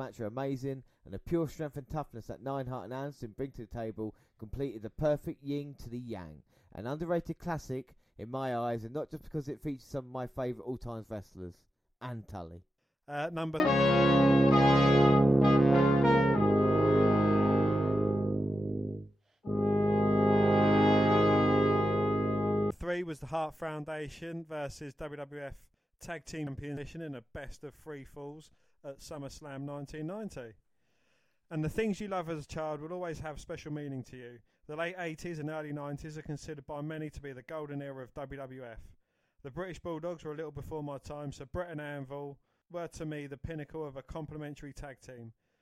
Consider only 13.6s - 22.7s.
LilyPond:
<<
  \new Staff \with { instrumentName = "Trumpet section" } { \time 3/4 \key aes \major \tempo 4 = 58 des''4 aes'4 \tuplet 3/2 { aes'8 f'8 bes'8 } | aes'2 r4 | aes'2. | }
  \new Staff \with { instrumentName = "French horn section" } { \clef bass \time 3/4 \key aes \major des'4 aes4 \tuplet 3/2 { aes8 f8 bes8 } | aes2 r4 | aes2. | }
  \new Staff \with { instrumentName = "Trombone section" } { \clef bass \time 3/4 \key aes \major <des f>4 <des f>4 <des f>4 | <c ees>2~ <c ees>8 r8 | <c ees>2. | }
  \new Staff \with { instrumentName = "Tuba" } { \clef bass \time 3/4 \key aes \major des,2. | aes,,2~ aes,,8 r8 | aes,,2. | }
>>